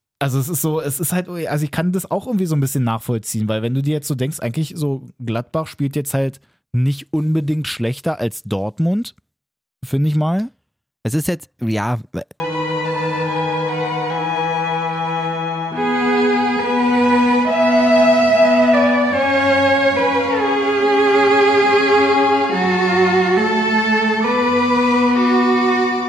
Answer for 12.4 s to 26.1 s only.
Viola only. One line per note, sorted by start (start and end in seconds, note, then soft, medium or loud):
12.43 14.13 D#3 medium
14.11 15.74 E3 medium
15.74 16.49 B3 medium
16.59 17.38 B3 medium
17.49 18.23 B3 medium
18.32 19.04 B3 medium
19.13 19.87 C#4 medium
19.96 20.72 C#4 medium
20.82 21.56 C#4 medium
21.66 22.41 C#4 medium
22.53 23.38 F#3 medium
23.37 24.26 A3 medium
24.24 26.08 B3 medium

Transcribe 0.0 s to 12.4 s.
Also es ist so, es ist halt, also ich kann das auch irgendwie so ein bisschen nachvollziehen, weil wenn du dir jetzt so denkst, eigentlich so Gladbach spielt jetzt halt nicht unbedingt schlechter als Dortmund, finde ich mal. Es ist jetzt, ja,